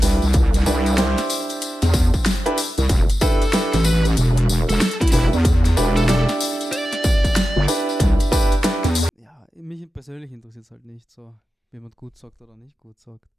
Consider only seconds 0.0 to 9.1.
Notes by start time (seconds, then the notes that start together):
0.02 C2 D4 E4 G4 B4, open hi-hat, tambourine
0.22 C2, tambourine
0.33 kick, closed hi-hat, tambourine
0.54 snare, closed hi-hat, tambourine
0.57 snare
0.60 snare
0.63 D4 G4, snare
0.66 C2 E4 B4, snare, tambourine
0.86 closed hi-hat, tambourine
0.98 D4 E4 G4 C5, snare, closed hi-hat, tambourine
1.18 snare, closed hi-hat, tambourine
1.30 open hi-hat, tambourine
1.49 closed hi-hat, tambourine
1.62 closed hi-hat, tambourine
1.82 E2, snare, closed hi-hat, tambourine
1.94 kick, tambourine
2.14 kick, tambourine
2.26 snare, closed hi-hat, tambourine
2.46 D4 E4 G4 B4, closed hi-hat
2.58 open hi-hat, tambourine
2.78 C2, closed hi-hat, tambourine
2.89 E1, kick, closed hi-hat, tambourine
3.10 closed hi-hat, tambourine
3.21 D4 E4 G4 A4 B4, kick, tambourine
3.42 closed hi-hat, tambourine
3.53 D4 E4 G4 B4, snare, closed hi-hat, tambourine
3.73 A1, snare, closed hi-hat, tambourine
3.84 B4, tambourine
4.05 closed hi-hat, tambourine
4.17 E1, closed hi-hat, tambourine
4.37 closed hi-hat
4.49 E1, tambourine
4.69 E1 A4, closed hi-hat, tambourine
4.81 A4, snare, closed hi-hat, tambourine
4.91 closed hi-hat
5.01 E4, kick, snare, closed hi-hat
5.08 closed hi-hat
5.12 E1 D4 E4 G4 B4, open hi-hat, tambourine
5.33 E2, tambourine
5.45 kick, closed hi-hat, tambourine
5.65 snare, closed hi-hat, tambourine
5.77 E1 D4 E4 G4 B4, snare, tambourine
5.96 A4, closed hi-hat, tambourine
6.08 D4 E4 G4 A4 D5, snare, closed hi-hat, tambourine
6.29 snare, closed hi-hat, tambourine
6.40 open hi-hat, tambourine
6.61 closed hi-hat, tambourine
6.72 D5, closed hi-hat, tambourine
6.93 snare, closed hi-hat
7.04 kick, tambourine
7.24 kick, closed hi-hat, tambourine
7.36 snare, closed hi-hat, tambourine
7.56 G1
7.68 D4 E4 G4 B4, open hi-hat, tambourine
7.89 tambourine
8.00 C2, kick, closed hi-hat, tambourine
8.20 closed hi-hat, tambourine
8.32 D4 E4 G4 B4, kick, tambourine
8.52 closed hi-hat, tambourine
8.64 D4 E4 G4 B4, snare, closed hi-hat, tambourine
8.84 E2, snare, closed hi-hat, tambourine
8.95 open hi-hat, tambourine